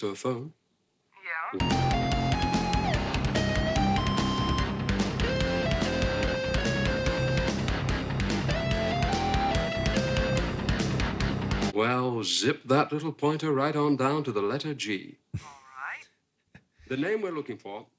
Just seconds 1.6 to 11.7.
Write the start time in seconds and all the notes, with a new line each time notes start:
Already playing: F2 C3 F3 A#5
1.60 F2 C3, kick
1.70 F1 F2 C3 G5, snare, china
1.91 F1 F2 C3 F5, kick
2.02 F2 C3
2.11 F1 F2 C3 F5, kick, china
2.31 F1 F2 C3 F3 G#5, kick
2.42 F2 C3, kick
2.52 F1 F2 C3 F3, snare, china
2.73 F1 F2 C3, kick
2.84 F2 C3
2.94 C1 C2 G2 C3, kick, china
3.14 C1 C2 G2, kick
3.25 C2 G2, kick
3.35 C1 C2 G2 D#5, snare, china
3.55 C1 C2 G2, kick
3.66 C2 G2
3.76 C1 C2 G2 G5, kick, china
3.96 C1 C2 G2 C3 C6, kick
4.07 C2 G2, kick
4.17 C1 C2 G2 C3 C6, snare, china
4.38 C1 C2 G2, high tom
4.49 C2 G2, floor tom
4.58 C1 C2, kick, crash
4.69 C1 C2
4.79 C1 C2
4.89 G1 G2, kick
4.99 snare, crash
5.10 C1 C2
5.20 C1 C2, kick
5.24 C5
5.30 C1 C2
5.41 F1 F2, kick, crash
5.62 C1 C2 E5
5.71 E1 E2, kick
5.81 snare, crash
5.85 C5
6.02 C#1 C#2, kick
6.23 E1 E2, kick, crash
6.28 C5
6.34 muted distorted electric guitar stroke, muted picked electric bass stroke
6.44 C1 C2
6.54 G#1 G#2 C#5, kick
6.64 C1 C2, snare, crash
6.76 C1 C2
6.85 C#1 C#2 C5, kick
6.96 C1 C2
7.06 A#1 A#2, kick, crash
7.16 C1 C2
7.27 C1 C2
7.37 C1 C2, kick
7.47 C1 C2, snare, crash
7.59 C1 C2
7.68 C#1 C#2, kick
7.79 C1 C2
7.89 C1 C2, kick, crash
8.00 C1 C2
8.10 C1 C2
8.20 G1 G2, kick
8.29 snare, crash
8.41 C1 C2
8.50 C1 C2 E5, kick
8.62 C1 C2
8.71 F1 F2, kick, crash
8.92 C1 C2 F5
9.02 E1 E2, kick
9.09 G5, snare, crash
9.33 C#1 C#2, kick
9.52 E1 E5, kick, crash
9.56 E2
9.66 muted picked electric bass stroke, muted distorted electric guitar stroke
9.73 C1 C2 E5
9.86 G#1 G#2, kick
9.94 C1 C2 C5, snare, crash
10.07 C1 C2
10.17 C#1 C#2, kick
10.28 C1 C2
10.37 A#1 A#2, kick, crash
10.48 C1 C2
10.58 C1 C2
10.68 C1 C2, kick
10.79 C1 C2, snare, crash
10.89 C1 C2
11.00 C#1 C#2, kick
11.10 C1 C2
11.20 C1 C2, kick, crash
11.31 C1 C2
11.41 C1 C2
11.51 G1 G2, kick
11.61 snare, crash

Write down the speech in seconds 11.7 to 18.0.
Well, zip that little pointer right on down to the letter G. All right. The name we're looking for,